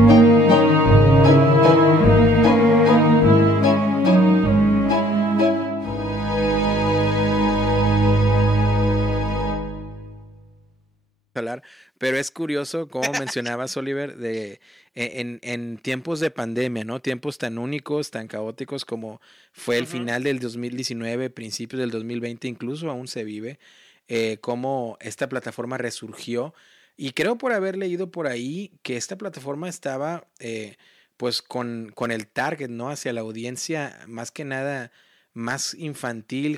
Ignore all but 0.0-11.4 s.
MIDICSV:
0, 0, Header, 1, 7, 480
1, 0, Start_track
1, 0, Key_signature, 5, "minor"
1, 0, Tempo, 383877
1, 1090, Time_signature, 3, 2, 24, 8
1, 1560, Tempo, 397088
1, 3960, Tempo, 412088
1, 5400, Tempo, 430108
1, 5880, Tempo, 473934
1, 9240, Tempo, 437637
1, 12680, End_track
2, 0, Start_track
2, 0, Title_t, "Violin section"
2, 0, Program_c, 0, 48
2, 121, Note_on_c, 0, 79, 39
2, 221, Note_off_c, 0, 79, 0
2, 618, Note_on_c, 0, 79, 37
2, 718, Note_off_c, 0, 79, 0
2, 1550, Note_on_c, 0, 80, 38
2, 1647, Note_off_c, 0, 80, 0
2, 2023, Note_on_c, 0, 80, 37
2, 2120, Note_off_c, 0, 80, 0
2, 2999, Note_on_c, 0, 80, 39
2, 3096, Note_off_c, 0, 80, 0
2, 3506, Note_on_c, 0, 80, 34
2, 3603, Note_off_c, 0, 80, 0
2, 4425, Note_on_c, 0, 80, 32
2, 4518, Note_off_c, 0, 80, 0
2, 4915, Note_on_c, 0, 80, 31
2, 5008, Note_off_c, 0, 80, 0
2, 5876, Note_on_c, 0, 80, 26
2, 5957, Note_off_c, 0, 80, 0
2, 6377, Note_on_c, 0, 80, 22
2, 6458, Note_off_c, 0, 80, 0
2, 6856, Note_on_c, 0, 80, 32
2, 10576, Note_off_c, 0, 80, 0
2, 12680, End_track
3, 0, Start_track
3, 0, Title_t, "Violin section"
3, 0, Program_c, 1, 48
3, 107, Note_on_c, 1, 73, 40
3, 109, Note_on_c, 1, 63, 39
3, 207, Note_off_c, 1, 73, 0
3, 209, Note_off_c, 1, 63, 0
3, 621, Note_on_c, 1, 63, 39
3, 634, Note_on_c, 1, 73, 41
3, 721, Note_off_c, 1, 63, 0
3, 734, Note_off_c, 1, 73, 0
3, 1581, Note_on_c, 1, 71, 42
3, 1586, Note_on_c, 1, 63, 38
3, 1678, Note_off_c, 1, 71, 0
3, 1683, Note_off_c, 1, 63, 0
3, 2041, Note_on_c, 1, 71, 39
3, 2047, Note_on_c, 1, 63, 38
3, 2138, Note_off_c, 1, 71, 0
3, 2143, Note_off_c, 1, 63, 0
3, 3000, Note_on_c, 1, 71, 37
3, 3007, Note_on_c, 1, 63, 38
3, 3097, Note_off_c, 1, 71, 0
3, 3104, Note_off_c, 1, 63, 0
3, 3518, Note_on_c, 1, 63, 34
3, 3523, Note_on_c, 1, 71, 37
3, 3615, Note_off_c, 1, 63, 0
3, 3620, Note_off_c, 1, 71, 0
3, 4436, Note_on_c, 1, 73, 36
3, 4441, Note_on_c, 1, 64, 32
3, 4529, Note_off_c, 1, 73, 0
3, 4534, Note_off_c, 1, 64, 0
3, 4913, Note_on_c, 1, 73, 31
3, 4917, Note_on_c, 1, 64, 32
3, 5007, Note_off_c, 1, 73, 0
3, 5011, Note_off_c, 1, 64, 0
3, 5890, Note_on_c, 1, 73, 27
3, 5891, Note_on_c, 1, 64, 27
3, 5971, Note_off_c, 1, 73, 0
3, 5972, Note_off_c, 1, 64, 0
3, 6377, Note_on_c, 1, 64, 26
3, 6377, Note_on_c, 1, 73, 24
3, 6458, Note_off_c, 1, 64, 0
3, 6458, Note_off_c, 1, 73, 0
3, 6853, Note_on_c, 1, 71, 34
3, 10574, Note_off_c, 1, 71, 0
3, 12680, End_track
4, 0, Start_track
4, 0, Title_t, "Viola section"
4, 0, Program_c, 2, 48
4, 129, Note_on_c, 2, 63, 49
4, 1563, Note_off_c, 2, 63, 0
4, 1571, Note_on_c, 2, 64, 52
4, 2535, Note_off_c, 2, 64, 0
4, 2538, Note_on_c, 2, 63, 44
4, 3001, Note_off_c, 2, 63, 0
4, 3021, Note_on_c, 2, 61, 42
4, 3504, Note_off_c, 2, 61, 0
4, 3510, Note_on_c, 2, 63, 42
4, 3966, Note_off_c, 2, 63, 0
4, 3975, Note_on_c, 2, 64, 41
4, 4423, Note_off_c, 2, 64, 0
4, 4438, Note_on_c, 2, 61, 39
4, 4917, Note_off_c, 2, 61, 0
4, 4935, Note_on_c, 2, 63, 38
4, 5405, Note_off_c, 2, 63, 0
4, 5411, Note_on_c, 2, 61, 34
4, 5883, Note_on_c, 2, 64, 31
4, 5884, Note_off_c, 2, 61, 0
4, 6349, Note_off_c, 2, 64, 0
4, 6362, Note_on_c, 2, 64, 28
4, 6604, Note_off_c, 2, 64, 0
4, 6835, Note_on_c, 2, 63, 30
4, 10564, Note_off_c, 2, 63, 0
4, 12680, End_track
5, 0, Start_track
5, 0, Title_t, "Cello section"
5, 0, Program_c, 3, 48
5, 0, Note_on_c, 3, 58, 62
5, 608, Note_off_c, 3, 58, 0
5, 624, Note_on_c, 3, 51, 57
5, 1085, Note_on_c, 3, 49, 62
5, 1090, Note_off_c, 3, 51, 0
5, 2037, Note_off_c, 3, 49, 0
5, 2039, Note_on_c, 3, 51, 62
5, 2530, Note_off_c, 3, 51, 0
5, 2533, Note_on_c, 3, 58, 75
5, 3956, Note_on_c, 3, 56, 57
5, 3961, Note_off_c, 3, 58, 0
5, 4918, Note_off_c, 3, 56, 0
5, 4918, Note_on_c, 3, 54, 48
5, 5388, Note_off_c, 3, 54, 0
5, 5399, Note_on_c, 3, 56, 43
5, 6343, Note_off_c, 3, 56, 0
5, 6845, Note_on_c, 3, 56, 35
5, 10570, Note_off_c, 3, 56, 0
5, 12680, End_track
6, 0, Start_track
6, 0, Title_t, "Harp"
6, 0, Program_c, 4, 46
6, 0, Note_on_c, 4, 44, 44
6, 0, Note_on_c, 4, 61, 34
6, 126, Note_on_c, 4, 51, 38
6, 373, Note_off_c, 4, 61, 0
6, 388, Note_on_c, 4, 61, 32
6, 625, Note_on_c, 4, 63, 32
6, 847, Note_off_c, 4, 51, 0
6, 862, Note_on_c, 4, 51, 38
6, 1024, Note_off_c, 4, 63, 0
6, 1076, Note_off_c, 4, 44, 0
6, 1091, Note_on_c, 4, 44, 43
6, 1107, Note_off_c, 4, 51, 0
6, 1114, Note_off_c, 4, 61, 0
6, 1324, Note_on_c, 4, 51, 33
6, 1556, Note_on_c, 4, 59, 36
6, 1794, Note_off_c, 4, 51, 0
6, 1809, Note_on_c, 4, 51, 35
6, 2047, Note_on_c, 4, 52, 30
6, 2288, Note_off_c, 4, 51, 0
6, 2302, Note_on_c, 4, 51, 37
6, 2463, Note_off_c, 4, 52, 0
6, 2519, Note_off_c, 4, 44, 0
6, 2533, Note_on_c, 4, 44, 44
6, 2762, Note_off_c, 4, 59, 0
6, 2776, Note_on_c, 4, 59, 33
6, 2995, Note_off_c, 4, 51, 0
6, 3009, Note_on_c, 4, 51, 34
6, 3245, Note_off_c, 4, 59, 0
6, 3259, Note_on_c, 4, 59, 33
6, 3495, Note_on_c, 4, 61, 28
6, 3714, Note_off_c, 4, 51, 0
6, 3728, Note_on_c, 4, 51, 33
6, 3891, Note_off_c, 4, 61, 0
6, 3935, Note_off_c, 4, 44, 0
6, 3950, Note_on_c, 4, 44, 40
6, 3974, Note_off_c, 4, 51, 0
6, 3979, Note_off_c, 4, 59, 0
6, 4185, Note_on_c, 4, 56, 27
6, 4424, Note_on_c, 4, 61, 30
6, 4661, Note_off_c, 4, 56, 0
6, 4675, Note_on_c, 4, 56, 29
6, 4928, Note_on_c, 4, 58, 26
6, 5158, Note_off_c, 4, 56, 0
6, 5172, Note_on_c, 4, 56, 26
6, 5333, Note_off_c, 4, 58, 0
6, 5391, Note_off_c, 4, 44, 0
6, 5405, Note_on_c, 4, 44, 34
6, 5626, Note_off_c, 4, 61, 0
6, 5640, Note_on_c, 4, 61, 24
6, 5859, Note_off_c, 4, 56, 0
6, 5872, Note_on_c, 4, 56, 25
6, 6103, Note_off_c, 4, 61, 0
6, 6115, Note_on_c, 4, 61, 21
6, 6359, Note_on_c, 4, 63, 19
6, 6593, Note_off_c, 4, 56, 0
6, 6605, Note_on_c, 4, 56, 21
6, 6775, Note_off_c, 4, 63, 0
6, 6828, Note_off_c, 4, 44, 0
6, 6840, Note_on_c, 4, 44, 26
6, 6860, Note_off_c, 4, 61, 0
6, 6899, Note_off_c, 4, 56, 0
6, 6911, Note_on_c, 4, 56, 26
6, 6983, Note_on_c, 4, 59, 26
6, 7052, Note_on_c, 4, 63, 25
6, 7121, Note_on_c, 4, 68, 24
6, 7198, Note_on_c, 4, 75, 27
6, 11335, Note_off_c, 4, 44, 0
6, 11373, Note_off_c, 4, 56, 0
6, 11412, Note_off_c, 4, 59, 0
6, 11449, Note_off_c, 4, 63, 0
6, 11487, Note_off_c, 4, 68, 0
6, 11528, Note_off_c, 4, 75, 0
6, 12680, End_track
7, 0, Start_track
7, 0, Title_t, "Double bass section"
7, 0, Program_c, 5, 48
7, 1088, Note_on_c, 5, 32, 54
7, 1457, Note_off_c, 5, 32, 0
7, 2519, Note_on_c, 5, 32, 54
7, 2898, Note_off_c, 5, 32, 0
7, 3963, Note_on_c, 5, 32, 48
7, 4325, Note_off_c, 5, 32, 0
7, 5396, Note_on_c, 5, 32, 42
7, 5771, Note_off_c, 5, 32, 0
7, 6837, Note_on_c, 5, 32, 35
7, 10565, Note_off_c, 5, 32, 0
7, 12680, End_track
0, 0, End_of_file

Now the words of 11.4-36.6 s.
a hablar, pero es curioso como mencionabas, Oliver, de, en, en, tiempos de pandemia, ¿no? Tiempos tan únicos, tan caóticos como fue el final del 2019, principios del 2020, incluso aún se vive, eh, cómo esta plataforma resurgió. Y creo por haber leído por ahí que esta plataforma estaba, eh, pues, con, con el target, ¿no? Hacia la audiencia, más que nada más infantil,